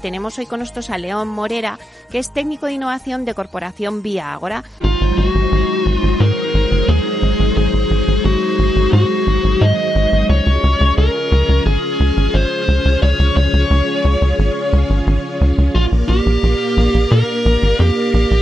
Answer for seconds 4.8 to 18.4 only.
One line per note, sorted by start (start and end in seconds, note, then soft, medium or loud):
4.84 4.96 G#1 loud
4.84 10.25 F#3 medium
4.84 10.25 G#3 medium
4.84 10.25 D#4 medium
4.84 5.18 F4 loud
4.84 10.25 C5 medium
5.01 5.13 G#1 medium
5.18 5.30 G#1 medium
5.18 5.88 F#4 loud
5.35 5.47 G#1 medium
5.52 5.64 G#1 loud
5.86 5.98 G#1 loud
5.86 6.23 F4 loud
6.03 6.15 G#1 medium
6.20 6.32 G#2 loud
6.20 6.90 A#4 loud
6.54 6.66 G#1 medium
6.71 6.83 F#1 medium
6.88 7.00 D#2 loud
6.88 7.55 G#4 loud
7.22 7.34 G#1 medium
7.39 7.52 G#1 medium
7.57 7.69 G#1 loud
7.57 8.25 G#4 loud
7.73 7.86 G#1 medium
7.91 8.03 G#1 loud
8.08 8.20 G#1 medium
8.25 8.37 G#1 loud
8.25 8.89 F#4 loud
8.59 8.71 G#1 medium
8.76 8.88 G#1 medium
8.93 9.05 G#2 loud
8.93 9.63 F#4 loud
9.27 9.39 G#1 medium
9.44 9.56 G#1 medium
9.61 9.73 G#2 loud
9.61 10.25 D#5 loud
9.95 10.07 G#1 medium
10.12 10.24 G#1 medium
10.29 10.41 C#2 loud
10.29 15.71 C#4 medium
10.29 15.71 F4 medium
10.29 15.71 G#4 medium
10.29 10.94 C#5 loud
10.46 10.58 C#2 medium
10.64 10.76 C#2 medium
10.81 10.93 C#2 medium
10.98 11.10 C#2 loud
10.98 11.62 A#4 loud
11.32 11.44 C#2 medium
11.49 11.61 C#2 medium
11.66 11.78 G#1 loud
11.66 12.36 G#4 loud
12.00 12.12 C#2 medium
12.17 12.29 G#1 medium
12.34 12.46 G#1 loud
12.34 12.98 C5 loud
12.68 12.80 C#2 medium
12.85 12.97 C#2 medium
13.02 13.14 C#2 loud
13.02 13.34 C#5 loud
13.19 13.31 C#2 medium
13.36 13.48 C#2 loud
13.36 14.69 C#5 medium
13.53 13.65 C#2 medium
13.71 13.82 C#2 loud
14.05 14.17 C#2 medium
14.22 14.34 C#2 medium
14.39 14.51 G#1 loud
14.73 14.85 C#2 loud
14.90 15.02 G#1 medium
15.07 15.19 G#1 loud
15.41 15.53 C#2 medium
15.58 15.70 C#2 medium
15.75 15.87 A#1 loud
15.75 18.42 A#3 medium
15.75 15.84 F4 loud
15.75 18.42 A#4 medium
15.75 18.42 D5 medium
15.75 18.42 F5 medium
15.92 16.04 A#1 medium
16.09 16.21 A#1 medium
16.09 17.11 G4 loud
16.26 16.38 A#1 medium
16.43 16.55 A#1 loud
16.77 16.89 A#1 medium
16.94 17.06 A#1 medium
17.11 17.23 A#2 loud
17.11 17.80 A#4 loud
17.45 17.57 A#1 loud
17.63 17.74 G#1 medium
17.80 17.91 F2 loud
17.80 18.42 G4 loud
18.14 18.26 A#1 medium
18.31 18.42 A#1 medium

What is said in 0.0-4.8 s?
tenemos hoy con nosotros a León Morera, que es técnico de innovación de Corporación Vía Ágora.